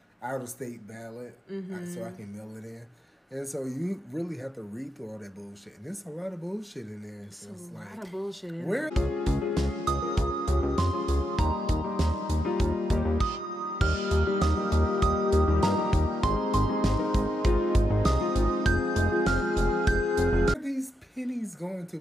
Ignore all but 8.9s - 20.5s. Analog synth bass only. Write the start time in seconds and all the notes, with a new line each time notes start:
8.96 C#2
9.27 C#2
9.57 C#2
9.87 C#2
10.18 C#2
10.48 C#2
10.63 C#2
10.78 F2
11.08 C#2
11.39 D#2
11.69 D#2
11.99 D#2
12.29 D#2
12.60 D#2
12.90 D#2
13.05 D#2
13.81 D#2
14.11 D#2
14.42 D#2
14.72 D#2
15.02 D#2
15.33 D#2
15.48 D#2
15.63 G2
15.93 D#2
16.23 G#1
16.54 G#1
16.84 G#1
17.14 G#1
17.45 G#1
17.75 G#1
17.90 G#1
18.05 C2
18.36 G#1
18.66 F1
18.96 F1
19.26 F1
19.57 F1
19.87 F1
20.17 F1
20.33 F1
20.48 G#1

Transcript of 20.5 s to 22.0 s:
are these pennies going to?